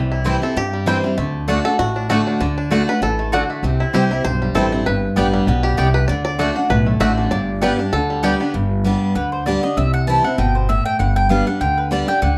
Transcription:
Already playing: C2 C3 E3 G3
0.12 E4
0.24 E3 G3 C4 E4 C5 G5
0.42 C4 E4 A4
0.56 G2 G4
0.73 G3
0.86 E3 G3 C4 E4 C5 G5
1.03 G3 C4 E4
1.18 D2 D3 A3
1.48 D3 A3 D4 F#4 D5 F#5
1.65 D4 F#4 A4
1.79 A1 A2 F#4
1.96 D4
2.09 D3 A3 D4 F#4 A4 D5 F#5
2.27 D4
2.40 D2 D3
2.58 D4
2.71 D3 A3 D4 F#4 D5 F#5
2.87 D4 F#4 B4
3.02 A1 E3 A4
3.19 A3
3.32 D3 A3 F#4 D5 F#5
3.50 A3
3.63 C2 C3 C4
3.80 E4
3.93 C2 E3 G3 C4 E4 G4 C5 G5
4.11 C4 E4
4.25 B1 G2 C5
4.42 G3
4.55 A1 E3 G3 C4 E4 A4 C5 G5
4.72 C4 E4
4.86 G1 G2 B4
5.16 A1 G3 B3 D4 G4 D5 G5
5.34 G3
5.47 B1 B2 B3
5.63 G4
5.77 C2 C3 B3 G4 D5 G5
5.94 B4
6.08 D2 D3 D5
6.25 D5
6.39 D3 A3 D4 F#4 D5 F#5
6.56 D4 F#4
6.70 B1 A2 B4
6.86 A3
7.00 A1 D3 A3 D4 F#4 D5 E5 F#5
7.18 D4
7.31 G1 G2 D5
7.61 G3 B3 D4 G4 B4 D5 G5
7.78 D4 G4
7.93 D2 D3 A4
8.10 G3
8.23 G3 B3 D4 G4 D5 G5
8.40 B3 D4 G4
8.54 G1 G2
8.84 G3 B3 D4 G4
9.15 D2 D3 B4
9.32 C5
9.46 G3 B3 D4 G4 D5
9.63 D4 G4 D#5
9.77 C2 C3 E5
9.94 F#5
10.07 E3 G3 C4 E4 A5
10.24 C4 E4 F#5
10.38 G1 B2 G5
10.55 C5
10.69 A2 E5
10.86 G5
10.99 G1 G2 F#5
11.16 G5
11.29 G3 B3 D4 G4 F5
11.47 D4 G4 F#5
11.61 D2 D3 G5
11.78 B4
11.91 G3 B3 D4 G4 D5
12.08 D4 G4 G5
12.22 D2 D3 F#5

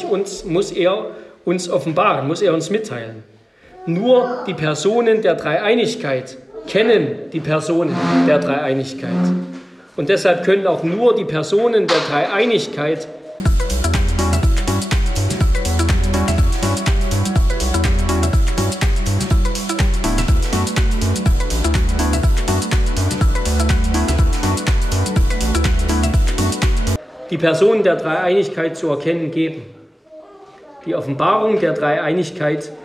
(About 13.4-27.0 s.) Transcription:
Already playing: G3 E4 F#4 C#5
13.45 E1 E4, kick, closed hi-hat, shaker
13.60 B4, closed hi-hat, shaker
13.69 B1, closed hi-hat, open hi-hat
13.84 E2 E4, closed hi-hat, shaker
13.94 G4, kick, snare, clap, closed hi-hat, high conga, shaker
14.09 closed hi-hat, shaker
14.19 G3 C#4 E4 F#4, closed hi-hat, open hi-hat
14.33 E5, closed hi-hat, low conga, shaker
14.43 E4, kick, closed hi-hat, shaker
14.57 clap, closed hi-hat, shaker
14.67 G2 G3 C#4 E4 F#4, closed hi-hat, open hi-hat, high conga
14.82 closed hi-hat, shaker
14.92 G4, kick, snare, clap, closed hi-hat, shaker
15.06 closed hi-hat, shaker
15.15 G2, closed hi-hat, open hi-hat
15.30 snare, closed hi-hat, high conga, low conga, shaker
15.40 B1 E4, kick, closed hi-hat, shaker
15.55 B4, closed hi-hat, shaker
15.65 E2, closed hi-hat, open hi-hat
15.79 E4, closed hi-hat, shaker
15.89 G4, kick, snare, clap, closed hi-hat, high conga, shaker
16.04 closed hi-hat, shaker
16.13 G3 C#4 E4 F#4, closed hi-hat, open hi-hat
16.28 E2 E5, snare, closed hi-hat, low conga, shaker
16.38 E2 E4, kick, closed hi-hat, shaker
16.52 snare, closed hi-hat, shaker
16.62 G2 G3 C#4 E4 F#4, snare, closed hi-hat, open hi-hat, high conga
16.77 closed hi-hat, shaker
16.86 G4, kick, snare, clap, closed hi-hat, shaker
17.01 closed hi-hat, shaker
17.11 G2, closed hi-hat, open hi-hat
17.25 closed hi-hat, high conga, shaker
17.36 E1 E4, kick, closed hi-hat, shaker
17.50 B4, closed hi-hat, shaker
17.60 B1, closed hi-hat, open hi-hat
17.74 E2 E4, closed hi-hat, shaker
17.84 G4, kick, snare, clap, closed hi-hat, high conga, shaker
17.99 closed hi-hat, shaker
18.09 G3 C#4 E4 F#4, closed hi-hat, open hi-hat
18.23 E5, closed hi-hat, low conga, shaker
18.33 E4, kick, closed hi-hat, shaker
18.47 clap, closed hi-hat, shaker
18.57 G2 G3 C#4 E4 F#4, closed hi-hat, open hi-hat, high conga
18.72 closed hi-hat, shaker
18.81 G4, kick, snare, clap, closed hi-hat, shaker
18.96 closed hi-hat, shaker
19.06 G2, closed hi-hat, open hi-hat
19.20 snare, closed hi-hat, high conga, low conga, shaker
19.30 E4, kick, closed hi-hat, shaker
19.45 B4, closed hi-hat, shaker
19.55 closed hi-hat, open hi-hat
19.69 E4, closed hi-hat, shaker
19.79 G4, kick, snare, clap, closed hi-hat, high conga, shaker
19.94 closed hi-hat, shaker
20.04 D1 A3 B3 D4 E4 F#4 B4, closed hi-hat, open hi-hat
20.18 E5, snare, closed hi-hat, low conga, shaker
20.28 D2 E4, kick, closed hi-hat, shaker
20.43 snare, closed hi-hat, shaker
20.52 F#2 A3 B3 D4 F#4, snare, closed hi-hat, open hi-hat, high conga
20.67 closed hi-hat, shaker
20.76 F#4, kick, snare, clap, closed hi-hat, shaker
20.91 closed hi-hat, shaker
21.02 F#2, closed hi-hat, open hi-hat
21.15 closed hi-hat, high conga, shaker
21.26 D1 E4, kick, closed hi-hat, shaker
21.40 B4, closed hi-hat, shaker
21.50 A1, closed hi-hat, open hi-hat
21.64 D2 E4, closed hi-hat, shaker
21.75 F#4, kick, snare, clap, closed hi-hat, high conga, shaker
21.89 closed hi-hat, shaker
21.99 A3 B3 D4 E4, closed hi-hat, open hi-hat
22.13 E5, closed hi-hat, low conga, shaker
22.23 E4, kick, closed hi-hat, shaker
22.37 clap, closed hi-hat, shaker
22.48 F#2 A3 B3 D4 F#4, closed hi-hat, open hi-hat, high conga
22.62 closed hi-hat, shaker
22.72 F#4, kick, snare, clap, closed hi-hat, shaker
22.86 closed hi-hat, shaker
22.97 F#2, closed hi-hat, open hi-hat
23.10 snare, closed hi-hat, high conga, low conga, shaker
23.21 A1 E4, kick, closed hi-hat, shaker
23.35 B4, closed hi-hat, shaker
23.45 D2, closed hi-hat, open hi-hat
23.60 E4, closed hi-hat, shaker
23.70 F#4, kick, snare, clap, closed hi-hat, high conga, shaker
23.84 closed hi-hat, shaker
23.94 A3 B3 D4 E4, closed hi-hat, open hi-hat
24.08 D2 E5, snare, closed hi-hat, low conga, shaker
24.18 D2 E4, kick, closed hi-hat, shaker
24.32 snare, closed hi-hat, shaker
24.43 F#2 A3 B3 D4 F#4, snare, closed hi-hat, open hi-hat, high conga
24.57 closed hi-hat, shaker
24.67 F#4, kick, snare, clap, closed hi-hat, shaker
24.82 closed hi-hat, shaker
24.91 F#2, closed hi-hat, open hi-hat
25.06 closed hi-hat, high conga, shaker
25.16 D1 E4, kick, closed hi-hat, shaker
25.30 B4, closed hi-hat, shaker
25.41 A1, closed hi-hat, open hi-hat
25.55 D2 E4, closed hi-hat, shaker
25.64 F#4, kick, snare, clap, closed hi-hat, high conga, shaker
25.79 closed hi-hat, shaker
25.88 A3 B3 D4 E4, closed hi-hat, open hi-hat
26.03 E5, closed hi-hat, low conga, shaker
26.14 E4, kick, closed hi-hat, shaker
26.28 clap, closed hi-hat, shaker
26.38 F#2 A3 B3 D4 F#4, closed hi-hat, open hi-hat, high conga
26.52 closed hi-hat, shaker
26.62 F#4, kick, snare, clap, closed hi-hat, shaker
26.77 closed hi-hat, shaker
26.87 F#2, closed hi-hat, open hi-hat

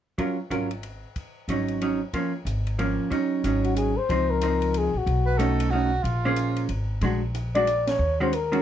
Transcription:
0.18 F#3 C#4 F4 A#4, kick, ride
0.50 G#1 F#3 C#4 F4 A#4, hi-hat pedal, ride
0.71 ride
0.83 ride
1.16 kick, ride
1.48 G#1 F#3 C#4 D#4, hi-hat pedal, ride
1.68 ride
1.81 F#3 C#4 D#4, ride
2.13 F3 A#3 C#4, kick, ride
2.45 G#1, hi-hat pedal, ride
2.67 ride
2.79 F3 A#3 C#4, ride
3.10 F#3 C#4 D#4, kick, ride
3.44 G#1 F#3 C#4 D#4, hi-hat pedal, ride
3.64 F#4, ride
3.77 G#4, hi-hat pedal, ride
3.97 C5
4.09 C#2 F3 C4 D#4, kick, ride
4.30 A#4
4.41 F3 C4 D#4, hi-hat pedal, ride
4.62 ride
4.74 G#4, ride
4.94 A#1 F#4
5.06 B1, kick, ride
5.26 B4
5.38 A3 C#4 D#4 A4, hi-hat pedal, ride
5.60 ride
5.70 A3 C#4 D#4 F#4
6.03 A#1 F4, kick, ride
6.25 A#3 C#4 G#4 C5
6.36 hi-hat pedal, ride
6.57 ride
6.69 G#1, ride
7.01 A#1 G#3 D4 F#4, kick, ride
7.35 hi-hat pedal, ride
7.55 G#3 D4 F#4 D5, ride
7.67 hi-hat pedal, ride
7.87 C#5, snare, ride
7.99 D#2
8.20 D#3 G#3 C#4 F#4 C5
8.33 A#4, hi-hat pedal, ride
8.52 D#3 G#3 C#4 F#4, ride

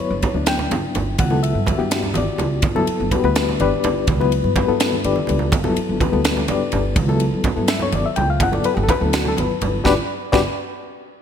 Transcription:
Already playing: F#3 B3 E4 B4
0.00 C#5
0.10 G1
0.22 kick, ride, low conga
0.34 D2 F#3 B3 D4 E4
0.46 G5, snare, ride
0.59 low conga
0.71 G1, ride, high conga, low conga
0.85 low conga
0.95 G1, ride, low conga
1.18 C#2 F#5, kick, ride, high conga
1.30 F#3 B3 E4 A4, low conga
1.43 E5, ride
1.55 G2
1.66 kick, ride, high conga, low conga
1.78 G2 B3 E4 F#4 G4
1.91 snare, ride
2.03 low conga
2.14 G1 D5, ride, high conga, low conga
2.28 low conga
2.38 C#2, ride, low conga
2.62 G1, kick, ride, high conga
2.75 F#3 B3 E4 A4, low conga
2.87 muted upright bass stroke, ride
3.00 G1
3.11 B3 F#4 G4 B4, kick, ride, low conga
3.24 D2 G3 B3 E4 B4
3.35 snare, ride
3.48 low conga
3.60 G1 D4 G4 B4 D5, ride, high conga, low conga
3.84 G1, ride, low conga
4.07 C#2, kick, ride, high conga
4.20 F#3 B3 E4 B4, low conga
4.32 ride, low conga
4.44 G2, low conga
4.56 B3 F#4 G4 B4, kick, ride, high conga, low conga
4.67 G2 G3 B3 E4 A4
4.80 snare, ride
4.92 high conga
5.04 G1 D4 G4 B4 D5, ride, high conga
5.16 high conga
5.27 C#2, ride, low conga
5.39 low conga
5.52 G1, kick, ride, high conga
5.64 F#3 B3 E4 A4, low conga
5.76 muted upright bass stroke, ride
5.89 G1
6.01 B3 F#4 G4 B4, kick, ride, high conga, low conga
6.12 D2 G3 B3 E4 A4
6.24 snare, ride
6.37 low conga
6.48 G1 D4 G4 B4 D5, ride, high conga, low conga
6.72 G1, ride, low conga
6.96 C#2, kick, ride, high conga
7.08 F#3 B3 E4 A4, low conga
7.20 ride
7.33 G2
7.44 kick, ride, high conga, low conga
7.56 G2 F#3 B3 E4 A4
7.68 E5, snare, ride
7.79 C#5, low conga
7.92 G1 D5, ride, high conga, low conga
8.05 E5, low conga
8.16 C#2 G5, ride, low conga
8.30 F5
8.40 G1 F#5, kick, ride, high conga
8.51 F#3 B3 E4 A4 D5, low conga
8.64 B4, muted upright bass stroke, ride
8.74 G1 G4
8.83 A4
8.89 B4, kick, ride, high conga, low conga
9.00 D2 F#3 B3 E4 A4
9.05 D4
9.13 F#4, snare, ride
9.25 A4, low conga
9.37 G1 B4, ride, high conga, low conga
9.49 low conga
9.61 G1, ride, low conga
9.84 G1 D4 F#4 G4 B4 D5, kick, snare, low conga
10.32 G1 D4 F#4 G4 B4 D5, kick, snare, low conga

